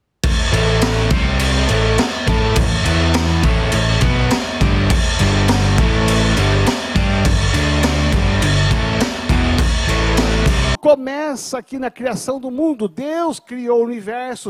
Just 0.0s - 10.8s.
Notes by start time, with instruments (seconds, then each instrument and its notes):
0.23 kick, crash
0.52 picked electric bass A1, overdriven electric guitar A2 E3 A3, crash
0.81 snare, crash
1.10 picked electric bass C2, overdriven electric guitar C3 G3 C4, kick, crash
1.39 crash
1.69 picked electric bass A1, overdriven electric guitar A2 E3 A3, crash
1.98 muted overdriven electric guitar stroke, muted picked electric bass stroke, snare, crash
2.27 picked electric bass A2, overdriven electric guitar A3 E4 A4, kick, crash
2.55 picked electric bass A1, overdriven electric guitar A2 E3, kick, crash
2.84 picked electric bass E2, overdriven electric guitar E3 B3 E4, crash
3.14 snare, crash
3.43 picked electric bass A1, overdriven electric guitar A2 E3 A3, kick, crash
3.72 picked electric bass A1, overdriven electric guitar A2 E3, crash
4.01 picked electric bass B1, overdriven electric guitar B2 F#3 B3, kick, crash
4.31 muted overdriven electric guitar stroke, muted picked electric bass stroke, snare, crash
4.61 picked electric bass G1, overdriven electric guitar G2 D3 G3, kick, crash
4.90 kick, crash
5.19 picked electric bass G1, overdriven electric guitar G2 D3 G3, crash
5.48 snare, crash
5.78 picked electric bass A1, overdriven electric guitar A2 E3 A3, kick, crash
6.08 crash
6.37 picked electric bass G1, overdriven electric guitar G2 D3 G3, crash
6.66 muted overdriven electric guitar stroke, muted picked electric bass stroke, snare, crash
6.95 picked electric bass G2, overdriven electric guitar G3 D4 G4, kick, crash
7.25 picked electric bass G1, overdriven electric guitar G2 D3, kick, crash
7.54 picked electric bass D2, overdriven electric guitar D3 A3 D4, crash
7.83 snare, crash
8.12 picked electric bass G1, overdriven electric guitar G2 D3 G3, kick, crash
8.42 picked electric bass G1, overdriven electric guitar G2 D3, crash
8.71 picked electric bass A1, overdriven electric guitar A2 E3 A3, kick, crash
9.00 muted picked electric bass stroke, muted overdriven electric guitar stroke, snare, crash
9.29 picked electric bass E1, overdriven electric guitar E2 B2 E3, kick, crash
9.58 kick, crash
9.87 picked electric bass A1, overdriven electric guitar A2 E3 A3, crash
10.17 snare, crash
10.46 picked electric bass C2, overdriven electric guitar C3 G3 C4, kick, crash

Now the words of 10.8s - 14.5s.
começa aqui na criação do mundo. Deus criou o universo,